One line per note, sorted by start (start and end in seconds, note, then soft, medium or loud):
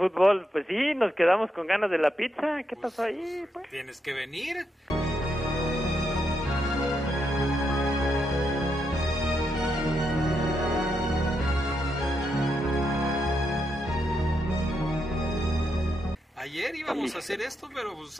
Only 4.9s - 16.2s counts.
4.90 6.47 D#1 loud
4.90 6.42 D#2 medium
4.90 6.28 A#2 loud
4.90 6.45 A#2 loud
4.90 7.07 A#2 medium
4.90 6.41 D#3 loud
4.90 5.10 D#3 medium
4.90 6.28 F#3 loud
4.90 6.45 F#3 loud
4.90 5.09 A#3 medium
4.90 6.45 D#4 loud
4.90 6.46 D#4 medium
4.90 5.22 G#4 loud
4.90 5.00 C#5 loud
4.90 6.45 D#5 medium
4.90 6.48 F5 medium
4.90 5.02 C#6 loud
5.00 5.20 D#5 loud
5.00 5.21 D#6 loud
5.21 5.40 D#2 loud
5.21 5.40 D#3 loud
5.21 5.52 A#4 loud
5.21 6.43 D#5 loud
5.21 6.43 D#6 loud
5.53 5.71 D#2 medium
5.53 5.84 B4 loud
5.83 6.02 D#2 medium
5.83 6.02 F#3 medium
5.83 6.44 A#4 loud
6.15 6.33 D#2 medium
6.15 6.33 F#3 medium
6.15 7.97 A#5 medium
6.45 8.89 C#2 medium
6.45 8.94 C#2 loud
6.45 6.65 C#2 loud
6.45 8.89 C#3 loud
6.45 6.64 C#3 loud
6.45 8.89 C#3 loud
6.45 8.89 F3 loud
6.45 8.93 F3 loud
6.45 8.93 G#3 loud
6.45 8.75 C#4 loud
6.45 8.93 F4 medium
6.45 6.76 C#5 loud
6.45 8.93 C#5 loud
6.45 7.07 F5 loud
6.45 7.06 F6 loud
6.76 6.96 C#2 medium
6.76 6.95 C#4 medium
6.76 7.06 B4 loud
7.07 7.26 C#2 medium
7.07 7.26 F3 medium
7.07 8.75 G#3 loud
7.07 7.38 A#4 loud
7.07 8.93 G#5 loud
7.07 8.89 G#6 loud
7.38 7.57 C#3 medium
7.38 7.56 G#3 medium
7.38 7.68 G#4 loud
7.69 7.88 C#2 loud
7.69 7.87 C#3 loud
7.69 7.99 G#4 loud
7.69 9.51 D#6 medium
8.00 8.19 C#2 medium
8.00 8.31 A#4 loud
8.31 8.49 C#2 medium
8.31 8.49 F3 medium
8.31 8.62 B4 loud
8.62 8.80 C#2 medium
8.62 8.80 F3 medium
8.62 8.92 C#5 loud
8.92 11.42 D#1 loud
8.92 9.11 D#2 loud
8.92 11.36 D#2 loud
8.92 11.36 A#2 loud
8.92 11.41 A#2 medium
8.92 9.11 D#3 loud
8.92 11.36 D#3 loud
8.92 11.36 F#3 loud
8.92 11.40 F#3 loud
8.92 11.36 D#4 loud
8.92 11.41 D#4 medium
8.92 10.16 A#4 loud
8.92 9.53 D#5 loud
8.92 11.41 D#5 loud
8.92 9.54 D#6 loud
9.23 9.42 D#2 medium
9.23 9.42 D#4 medium
9.54 9.73 D#2 medium
9.54 9.73 F#3 medium
9.54 9.75 F#5 loud
9.54 9.75 F#6 loud
9.74 9.95 F5 loud
9.74 9.96 F6 loud
9.85 10.04 D#3 medium
9.85 10.04 A#3 medium
9.95 10.14 F#5 loud
9.95 10.15 F#6 loud
10.16 10.35 D#2 loud
10.16 10.35 D#3 loud
10.16 10.47 F#4 loud
10.16 11.37 F#5 loud
10.16 11.38 F#6 loud
10.47 10.66 D#2 medium
10.47 10.78 G#4 loud
10.78 10.97 D#2 medium
10.78 10.97 F#3 medium
10.78 11.09 A#4 loud
11.09 11.28 D#2 medium
11.09 11.28 F#3 medium
11.09 11.40 B4 loud
11.39 13.87 C#2 loud
11.39 13.89 C#2 medium
11.39 11.59 C#2 loud
11.39 13.70 C#3 loud
11.39 11.59 C#3 loud
11.39 13.88 C#3 loud
11.39 13.70 F3 loud
11.39 13.88 F3 medium
11.39 13.83 G#3 loud
11.39 13.88 G#3 medium
11.39 13.83 F4 loud
11.39 13.88 F4 medium
11.39 11.71 C#5 loud
11.39 13.88 C#5 medium
11.39 12.00 F5 loud
11.39 12.01 F6 loud
11.71 11.90 C#2 medium
11.71 11.90 C#4 medium
11.71 12.64 A#4 loud
12.01 12.21 C#2 medium
12.01 12.21 F3 medium
12.01 12.22 G#5 loud
12.01 12.23 G#6 loud
12.21 12.43 F#5 loud
12.21 12.44 F#6 loud
12.33 12.52 C#3 medium
12.33 12.51 G#3 medium
12.42 12.62 G#5 loud
12.42 12.63 G#6 loud
12.63 12.83 C#2 loud
12.63 12.82 C#3 loud
12.63 12.95 G#4 medium
12.63 13.85 G#5 loud
12.63 13.86 G#6 loud
12.95 13.14 C#2 medium
12.95 13.26 B4 loud
13.26 13.44 C#2 medium
13.26 13.44 F3 medium
13.26 13.57 A#4 medium
13.57 13.75 C#2 medium
13.57 13.75 F3 medium
13.57 13.88 G#4 medium
13.87 16.15 D#1 medium
13.87 14.06 D#2 loud
13.87 16.15 D#2 medium
13.87 16.15 A#2 loud
13.87 16.15 D#3 loud
13.87 16.15 D#3 medium
13.87 14.06 D#3 loud
13.87 16.15 D#3 medium
13.87 16.15 F#3 loud
13.87 16.15 F#3 medium
13.87 16.15 F#4 loud
13.87 14.48 F#4 medium
13.87 16.15 F#4 medium
13.87 14.49 A#4 loud
13.87 16.15 A#4 medium
13.87 14.48 A#5 loud
14.19 14.37 D#2 medium
14.19 14.37 D#4 medium
14.49 14.68 D#2 medium
14.49 14.68 F#3 medium
14.49 15.11 A#4 medium
14.49 14.70 D#5 loud
14.49 14.70 D#6 loud
14.70 14.90 C#5 medium
14.70 14.91 C#6 medium
14.80 14.99 D#3 medium
14.80 14.99 A#3 medium
14.90 15.10 D#5 medium
14.90 15.09 D#6 medium
15.11 15.30 D#2 loud
15.11 15.30 D#3 loud
15.11 16.15 G#4 medium
15.11 16.15 D#5 medium
15.11 16.15 D#6 loud
15.43 15.61 D#2 medium
15.73 15.92 D#2 medium
15.73 15.92 F#3 medium
16.04 16.15 D#2 medium
16.04 16.15 F#3 medium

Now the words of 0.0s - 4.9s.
fútbol. Pues sí, nos quedamos con ganas de la pizza. ¿Qué pasó ahí? Pues? Tienes que venir.